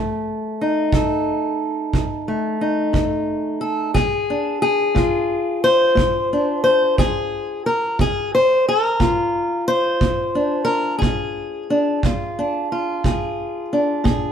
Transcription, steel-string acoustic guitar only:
Already playing: F2 A3
0.61 D#4
0.93 F2 A4
1.94 F2
2.28 A3
2.61 D#4
2.93 F2
3.61 A4
3.94 A#2 G#4
4.30 D4
4.62 G#4
4.95 A#2 F4
5.64 C5
5.95 A#2
6.33 D4
6.64 C5
6.99 A#2 G#4
7.66 A#4
7.99 A#2 G#4
8.35 C5
8.69 A#4
9.00 A#2 F4
9.68 C5
10.01 A#2
10.35 D4
10.65 A#4
10.98 A#2 G#4
11.70 D4
12.06 A#2 F4
12.39 D4
12.72 F4
13.05 A#2 G#4
13.73 D4
14.04 A#2 G#4

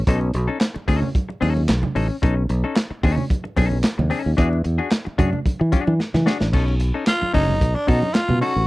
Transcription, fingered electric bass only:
0.07 B1
0.34 B1
0.76 muted fingered electric bass stroke
0.88 D2
1.42 D#2
1.69 B1
1.96 A1
2.23 B1
2.50 B1
2.91 muted fingered electric bass stroke
3.04 D#2
3.58 B1
3.99 D#2
4.26 D#2
4.38 E2
4.65 E2
5.07 muted fingered electric bass stroke
5.19 F#2
5.61 E3
5.87 E3
6.14 E3
6.41 A1
6.54 B1
7.23 muted fingered electric bass stroke
7.35 F#1
7.61 B1
7.89 B2
8.30 B2
8.56 A1

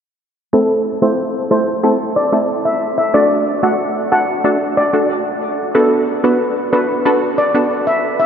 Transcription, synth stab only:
0.53 A3 C4 E4 A4
1.02 A3 C4 E4 A4
1.51 A3 C4 E4 A4
1.83 A3 C4 E4 A4
2.32 A3 C4 E4 A4
3.14 A3 D4 F#4 A4
3.63 A3 D4 F#4 A4
4.12 A3 D4 F#4 A4
4.44 A3 D4 F#4 A4
4.93 A3 D4 F#4 A4
5.75 B3 D4 F#4 A4
6.24 B3 D4 F#4 A4
6.73 B3 D4 F#4 A4
7.05 B3 D4 F#4 A4
7.54 B3 D4 F#4 A4

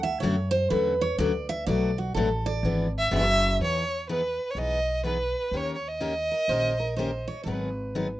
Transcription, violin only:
2.99 E5
3.16 E5
3.64 C#5
4.10 B4
4.51 C#5
4.58 D#5
5.07 B4
5.57 C#5
5.75 C#5
5.88 D#5

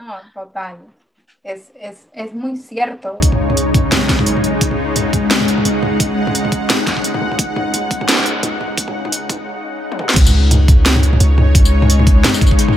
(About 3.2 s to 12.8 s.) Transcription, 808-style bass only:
Already playing: C#2
3.92 B1
4.61 C#2
5.65 C#2
7.21 C#2
7.39 C#2
8.43 C#2
10.16 C#2
11.21 C#2

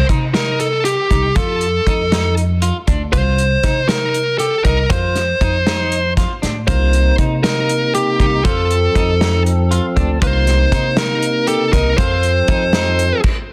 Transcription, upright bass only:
0.09 C3
1.11 C2
1.36 F2
1.87 F2
2.88 D2
3.13 C2
3.64 C3
4.65 C2
4.90 F2
5.41 F2
6.43 A2
6.68 C2
7.18 C3
8.20 C2
8.45 F2
8.95 F2
9.97 D2
10.22 C2
10.72 C3
11.73 C2
11.98 F2
12.48 F2

